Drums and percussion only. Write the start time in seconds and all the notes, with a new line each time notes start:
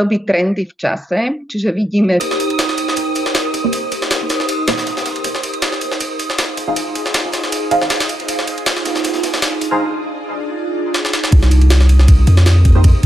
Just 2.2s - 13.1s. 2.21 kick, closed hi-hat, ride
2.31 snare
2.40 closed hi-hat, ride
2.50 ride
2.59 snare, closed hi-hat, ride
2.69 snare
2.77 closed hi-hat, ride
2.88 snare
2.96 kick, closed hi-hat, ride
3.15 closed hi-hat, ride
3.26 snare
3.34 snare, closed hi-hat, ride
3.54 kick, closed hi-hat, ride
3.72 kick, closed hi-hat, ride
3.92 kick, closed hi-hat, ride
4.02 snare
4.11 snare, closed hi-hat, ride
4.20 kick, snare
4.29 snare, closed hi-hat, ride
4.40 snare
4.48 closed hi-hat, ride
4.67 snare, closed hi-hat, ride
4.77 snare, closed hi-hat
4.86 snare, closed hi-hat, ride
4.97 snare, closed hi-hat
5.06 snare, closed hi-hat, ride
5.16 ride
5.24 kick, closed hi-hat, ride
5.35 snare
5.43 closed hi-hat, ride
5.54 ride
5.62 snare, closed hi-hat, ride
5.72 snare
5.81 closed hi-hat, ride
5.91 snare
6.00 kick, closed hi-hat, ride
6.19 closed hi-hat, ride
6.30 snare
6.38 snare, closed hi-hat, ride
6.57 kick, closed hi-hat, ride
6.76 kick, closed hi-hat, ride
6.95 kick, closed hi-hat, ride
7.04 snare
7.14 snare, closed hi-hat, ride
7.25 kick, snare
7.32 snare, closed hi-hat, ride
7.43 snare
7.52 closed hi-hat, ride
7.71 kick, ride
7.81 snare
7.90 snare, closed hi-hat, ride
8.00 snare, ride
8.09 closed hi-hat, ride
8.20 snare, ride
8.28 kick, closed hi-hat, ride
8.39 snare
8.47 closed hi-hat, ride
8.58 ride
8.66 snare, closed hi-hat, ride
8.76 snare
8.85 snare, closed hi-hat, ride
8.95 snare, closed hi-hat
9.04 kick, snare, closed hi-hat, ride
9.14 snare, closed hi-hat
9.23 snare, closed hi-hat, ride
9.33 snare, closed hi-hat
9.42 snare, closed hi-hat, ride
9.61 kick, closed hi-hat, ride
10.94 snare
11.05 snare
11.13 snare
11.24 snare
11.32 kick, ride
11.42 snare
11.51 ride
11.61 ride
11.70 snare, ride
11.81 snare
11.89 ride
11.99 snare
12.08 kick, ride
12.27 ride
12.37 snare
12.46 snare, ride
12.65 kick, ride
12.84 kick, ride